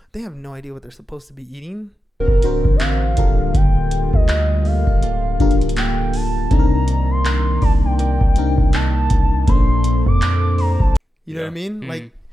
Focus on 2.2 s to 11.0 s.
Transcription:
Already playing: D3 C4 D4 F#4 A#4 C5
2.28 D1, kick
2.42 D3 D4 F#4 A#4 C5, closed hi-hat
2.65 A1, kick
2.76 E5, closed hi-hat
2.80 C4 F5, clap
3.17 D1 D3 G3 A#3 D4 F4 G4 A4 A#4, kick, closed hi-hat
3.54 D1 D3 G5, kick, closed hi-hat
3.91 closed hi-hat
4.13 D2 D#5, kick
4.28 F4, clap, closed hi-hat
4.65 G4 F5, open hi-hat
4.87 D1 A4, kick
5.03 A#3 F4 A4, closed hi-hat
5.40 D1 D3 D4 F4 G4 A4 A#4 F5, kick, closed hi-hat
5.51 closed hi-hat
5.61 closed hi-hat
5.69 closed hi-hat
5.76 A#3 G5, clap, closed hi-hat
6.13 A5, open hi-hat
6.51 C2 C3 D#3 C4 D4 D#4 A4 D5 A#5, kick, closed hi-hat
6.59 A#4
6.88 closed hi-hat
7.11 C6
7.25 A#4, clap, closed hi-hat
7.62 C2 D5 A5, kick, open hi-hat
7.85 G5
7.99 D#4 A#4 D5, closed hi-hat
8.21 C2, kick
8.36 C3 C4 D4 D#4 A#4, closed hi-hat
8.58 C2, kick
8.73 D#4 A5, clap, closed hi-hat
9.10 C2, kick, closed hi-hat
9.47 A#1 A#2 A#3 C#4 A4 C5 D5 C6, kick, closed hi-hat
9.55 D4
9.84 closed hi-hat
10.06 F2 D6, kick
10.21 A4, clap, closed hi-hat
10.58 C5 A#5, open hi-hat
10.80 A#1 A5, kick

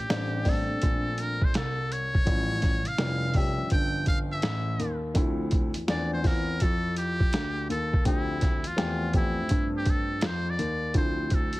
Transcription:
Already playing: G4
0.09 A1 G3 A3 C4 D4, snare, closed hi-hat
0.44 G3 A3 C4 D4, kick, snare, open hi-hat
0.49 A4
0.70 A#1
0.82 A#1, kick, closed hi-hat
1.18 A#4, closed hi-hat
1.42 C5, kick
1.54 C2 A4, snare, closed hi-hat
1.92 C#5, closed hi-hat
2.15 kick
2.25 A1 F3 G3 C#4 E4, kick, closed hi-hat
2.62 kick, snare, closed hi-hat
2.85 F1 F5, closed hi-hat
2.98 F1 F3 G3 C#4 E4, snare, closed hi-hat
3.34 F3 G3 C#4 G4 E5, kick, open hi-hat
3.58 G1
3.70 G1 G5, kick, closed hi-hat
4.06 F5, kick, closed hi-hat
4.32 E5
4.42 A1, snare, closed hi-hat
4.79 D#2, closed hi-hat
5.14 D2 F3 A3 C4 E4, kick, closed hi-hat
5.51 kick, closed hi-hat
5.74 E2, closed hi-hat
5.87 E2 F3 A3 C4 D4 D5, snare, closed hi-hat
6.13 C5
6.23 C4 E4 F4 A#4, kick, snare, open hi-hat
6.60 F2 A4, kick, closed hi-hat
6.96 G4, closed hi-hat
7.20 kick
7.33 D2, snare, closed hi-hat
7.69 D#2 A4, closed hi-hat
7.93 kick
8.05 D2 F3 A3 C4 E4 G4, kick, closed hi-hat
8.41 kick, snare, closed hi-hat
8.64 E2 F4, closed hi-hat
8.76 E2 F3 A3 C4 G4, snare, closed hi-hat
9.13 F3 A3 C4 E4 G4, kick, closed hi-hat
9.39 G2
9.49 G2, kick, closed hi-hat
9.77 G4
9.86 kick, closed hi-hat
9.90 A4
10.21 F2, snare, closed hi-hat
10.26 C5
10.50 D5
10.58 D#2, closed hi-hat
10.94 D2 F3 A3 C4 E4 C5, kick, closed hi-hat
11.30 kick, closed hi-hat
11.34 A4
11.53 F2, closed hi-hat

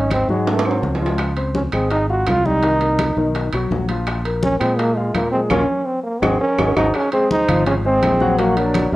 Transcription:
Already playing: G#1 D#4 D#5
0.10 C4, high bongo, high conga, high timbale, claves
0.28 G#2 F#3 G#3 F#4, high bongo, high conga
0.47 A3, high bongo, high conga, high timbale
0.59 high timbale
0.65 F#3 C4 C5, high conga, claves
0.71 high timbale
0.82 C#2, high bongo, low bongo, high conga
0.95 low timbale
1.01 F3 F4, high bongo
1.06 low timbale
1.18 high bongo, high conga, high timbale, claves
1.37 C4 C5, high bongo, high conga, high timbale
1.55 C#4, high bongo, high conga
1.72 G#1 G#3 C4 G#4, high bongo, high conga, high timbale, claves
1.90 D#4, high bongo, high conga, high timbale
2.09 F4 F#4 F5, high conga
2.26 C2 F4, high bongo, low bongo, high conga, high timbale, low timbale, claves
2.45 G3 D#4 G4, high bongo, high conga
2.63 D#3 D#4, high bongo, high conga, high timbale
2.81 A#3 A#4, high bongo, high conga, high timbale
2.99 high bongo, high conga, high timbale, claves
3.17 B1 D#3 D#4, high bongo, high conga
3.35 high bongo, high conga, high timbale
3.53 B1 F#3 F#4, high conga, high timbale, claves
3.71 A#1, high bongo, low bongo, high conga
3.89 F3 F4, high bongo, high timbale
4.07 high bongo, high conga, high timbale, claves
4.25 A#3 A#4, high bongo, high conga, high timbale
4.43 C#4, high bongo, high conga
4.60 A#2 G#3 C4 G#4, high bongo, high conga, high timbale, claves
4.78 A#3, high bongo, high conga, high timbale
4.96 G#3 F4 F5, high conga
5.14 A#2 A#3, high bongo, low bongo, high conga, high timbale, claves
5.31 G#3 C4 G#4, high bongo
5.50 A#1 A#3 C#4 F4, high bongo, high conga, high timbale, claves
5.85 C4
6.03 A#3
6.21 G#1 C4 D#4 F#4 G#4, high bongo, high conga, high timbale, claves
6.41 C#4 A#4
6.58 G#1 D#4 F#4 G#4, high bongo, high conga, high timbale, claves
6.77 G#1 D#4 F#4 G#4 C5, high bongo, high conga, high timbale, claves
6.94 C#4 G#4, high bongo, high conga, high timbale, claves
7.12 G#3 C4 G#4 C5, high bongo, high conga, high timbale
7.31 D#4 C5, high bongo, high conga
7.49 G#1 F3 F4 F5, high bongo, high conga, low conga, high timbale, claves
7.67 C#4 G#4, high bongo, high timbale
7.85 G#3 C4 G#4 C5, high conga
8.02 A#1, high bongo, low bongo, high conga, high timbale, low timbale, claves
8.20 F#3 F#4 F#5, high bongo, high conga
8.39 F#3 A#3 F#4 F#5, high bongo, high conga, high timbale
8.57 F#3 A#3 D4 A#4 D5, high bongo, high conga, high timbale
8.74 high bongo, high conga, high timbale, claves
8.92 F#2

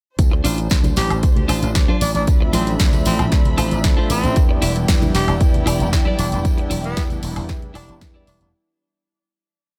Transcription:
0.19 D2 D4 C5, kick, closed hi-hat, tambourine
0.31 muted clean electric guitar stroke
0.44 A1 D4 F4 C5, open hi-hat, tambourine
0.58 closed hi-hat, tambourine
0.70 D2, muted clean electric guitar stroke, kick, snare, closed hi-hat, tambourine
0.84 closed hi-hat, tambourine, high conga, low conga
0.96 A1 G4, snare, open hi-hat, tambourine
1.10 A1, closed hi-hat, tambourine, high woodblock
1.22 muted clean electric guitar stroke, kick, closed hi-hat, tambourine
1.36 closed hi-hat, low conga
1.48 A1 D4 F4 C5, open hi-hat, tambourine, high woodblock
1.62 A1, closed hi-hat, tambourine
1.75 kick, snare, closed hi-hat, tambourine
1.88 D4 F4 C5, high conga
2.01 A1 D4, open hi-hat, tambourine
2.14 A1 D4, muted clean electric guitar stroke, closed hi-hat, tambourine
2.26 D2 F3 A3 C4 D4 E5 B5, kick, closed hi-hat, tambourine
2.40 muted clean electric guitar stroke
2.53 A1 C4 D4 F4 C5, open hi-hat, tambourine, high conga
2.67 closed hi-hat, tambourine
2.79 D2, muted clean electric guitar stroke, kick, snare, closed hi-hat, tambourine
2.93 closed hi-hat, tambourine, low conga
3.05 A1 C4, open hi-hat, tambourine
3.19 A1, closed hi-hat, tambourine, high woodblock
3.31 D2, muted clean electric guitar stroke, kick, snare, closed hi-hat, tambourine
3.45 closed hi-hat, low conga
3.57 A1 D4 F4 C5, open hi-hat, tambourine, high woodblock
3.71 A1, closed hi-hat, tambourine
3.84 D2 F3 A3 C4 D4 E5, kick, snare, closed hi-hat, tambourine
3.97 D4 F4 C5
4.10 A1 C4, open hi-hat, tambourine
4.23 A1, muted clean electric guitar stroke, closed hi-hat, tambourine
4.36 E2 E3 G3 B3 D4 E4 D5 G5, kick, closed hi-hat, tambourine
4.49 muted clean electric guitar stroke
4.62 E1 E4 G4 E5, open hi-hat, tambourine
4.76 closed hi-hat, tambourine
4.88 E2, muted clean electric guitar stroke, kick, snare, closed hi-hat, tambourine
5.02 closed hi-hat, tambourine, high conga, low conga
5.15 E1 G4, snare, open hi-hat, tambourine
5.28 E1, closed hi-hat, tambourine, high woodblock
5.40 E2, muted clean electric guitar stroke, kick, closed hi-hat, tambourine
5.54 closed hi-hat, low conga
5.66 E1 E3 G3 B3 D4 E4 G4 D5, open hi-hat, tambourine, high woodblock
5.80 E1, closed hi-hat, tambourine
5.93 E2, kick, snare, closed hi-hat, tambourine
6.05 E4 G4 D5, high conga
6.19 E1 D4, open hi-hat, tambourine
6.31 E1 D4, muted clean electric guitar stroke, closed hi-hat, tambourine
6.44 E2 E3 G3 B3 D4 E4, kick, closed hi-hat, tambourine
6.58 muted clean electric guitar stroke, closed hi-hat
6.70 E1 E4 G4 D5, open hi-hat, tambourine, high conga
6.84 B3, closed hi-hat, tambourine
6.96 E2, muted clean electric guitar stroke, kick, snare, closed hi-hat, tambourine
7.10 closed hi-hat, tambourine, low conga
7.23 E1, open hi-hat, tambourine
7.36 E1, open hi-hat, high woodblock
7.48 E2, muted clean electric guitar stroke, kick, snare, closed hi-hat, tambourine
7.62 closed hi-hat, low conga
7.74 E1 D4 E4 G4 D5, open hi-hat, tambourine, high woodblock
7.89 E1, closed hi-hat, tambourine
8.01 E2 E3 G3 B3 D4 E4, kick, snare, closed hi-hat, tambourine
8.14 E4 G4 D5
8.27 E1 D4, open hi-hat, tambourine
8.40 E1 D4, muted clean electric guitar stroke, closed hi-hat

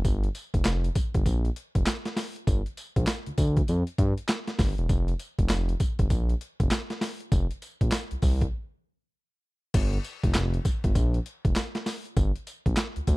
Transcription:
0.05 G1, kick, closed hi-hat, tambourine
0.23 closed hi-hat
0.35 closed hi-hat, tambourine
0.54 F1, kick, closed hi-hat
0.65 F1, snare, clap, closed hi-hat, tambourine
0.84 closed hi-hat
0.95 kick, closed hi-hat, tambourine
1.14 G1, kick, closed hi-hat
1.26 A#1, kick, closed hi-hat, tambourine
1.45 closed hi-hat
1.56 closed hi-hat
1.75 F1, kick, closed hi-hat
1.86 snare, clap, closed hi-hat, tambourine
2.05 snare, closed hi-hat
2.17 snare, open hi-hat, tambourine
2.36 closed hi-hat
2.47 G1, kick, closed hi-hat, tambourine
2.66 closed hi-hat
2.77 closed hi-hat, tambourine
2.96 A#1, kick, closed hi-hat
3.07 snare, clap, closed hi-hat, tambourine
3.26 D2, closed hi-hat
3.38 D2, kick, closed hi-hat, tambourine
3.57 kick, closed hi-hat
3.68 F2, closed hi-hat, tambourine
3.87 closed hi-hat
3.98 G2, kick, closed hi-hat
4.18 closed hi-hat
4.28 snare, clap, closed hi-hat, tambourine
4.47 snare, closed hi-hat
4.59 G1, kick, snare, open hi-hat, tambourine
4.78 E1, closed hi-hat
4.89 F1, kick, closed hi-hat, tambourine
5.08 closed hi-hat
5.19 closed hi-hat, tambourine
5.39 F1, kick, closed hi-hat
5.49 F1, snare, clap, closed hi-hat, tambourine
5.69 closed hi-hat
5.80 kick, closed hi-hat, tambourine
5.99 G1, kick, closed hi-hat
6.10 A#1, kick, closed hi-hat, tambourine
6.29 closed hi-hat
6.41 closed hi-hat
6.60 F1, kick, closed hi-hat
6.71 snare, clap, closed hi-hat, tambourine
6.90 snare, closed hi-hat
7.01 snare, open hi-hat, tambourine
7.20 closed hi-hat
7.32 F1, kick, closed hi-hat, tambourine
7.51 closed hi-hat
7.62 closed hi-hat, tambourine
7.81 A#1, kick, closed hi-hat
7.92 snare, clap, closed hi-hat, tambourine
8.11 C2, closed hi-hat
8.22 C2, kick, open hi-hat, tambourine
8.41 kick, closed hi-hat
9.74 G1, kick, closed hi-hat, crash, tambourine
9.93 closed hi-hat
10.04 closed hi-hat, tambourine
10.23 F1, kick, closed hi-hat
10.34 F1, snare, clap, closed hi-hat, tambourine
10.54 closed hi-hat
10.65 kick, closed hi-hat, tambourine
10.84 G1, kick, closed hi-hat
10.95 A#1, kick, closed hi-hat, tambourine
11.14 closed hi-hat
11.26 closed hi-hat
11.45 F1, kick, closed hi-hat
11.56 snare, clap, closed hi-hat, tambourine
11.75 snare, closed hi-hat
11.86 snare, open hi-hat, tambourine
12.06 closed hi-hat
12.17 G1, kick, closed hi-hat, tambourine
12.36 closed hi-hat
12.47 closed hi-hat, tambourine
12.66 A#1, kick, closed hi-hat
12.77 snare, clap, closed hi-hat, tambourine
12.96 D2, closed hi-hat
13.07 D2, kick, closed hi-hat, tambourine

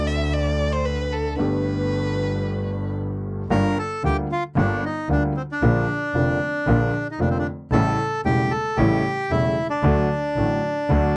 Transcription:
Already playing: D2 D3 A3 C4 F#4
0.07 E5
0.34 D5
0.73 C5
0.86 B4
1.13 A4
1.36 G1 G2 D3 A3 B3 B4
1.41 G4
3.50 G1 G2 D3 G3 A#3 F4 A#4
3.79 A4
4.04 D2 D3 G3 A#3 F4 G4
4.32 F4
4.56 G1 G2 D3 G3 A#3 D4 F4
4.85 D#4
5.08 D2 D3 G3 A#3 D4 F4
5.37 C4
5.52 D4
5.61 A#1 A#2 D3 F3 A#3 F4
6.14 F1 F2 D3 F3 A#3 F4
6.67 A#1 A#2 D3 F3 A#3 F4
7.11 D#4
7.19 F1 F2 D3 F3 A#3 D4 F4
7.30 C4
7.39 D4
7.71 A1 A2 C#3 G3 A3 E4 A4
8.25 E1 E2 C#3 G3 A3 E4 G4
8.51 A4
8.77 A1 A2 C#3 G3 A3 E4 G4
9.31 E1 E2 C#3 G3 A3 E4
9.70 D4
9.83 D2 D3 F#3 A3 F#4
10.36 A1 A2 D3 F#3 A3 F#4
10.89 D2 D3 F#3 A3 F#4

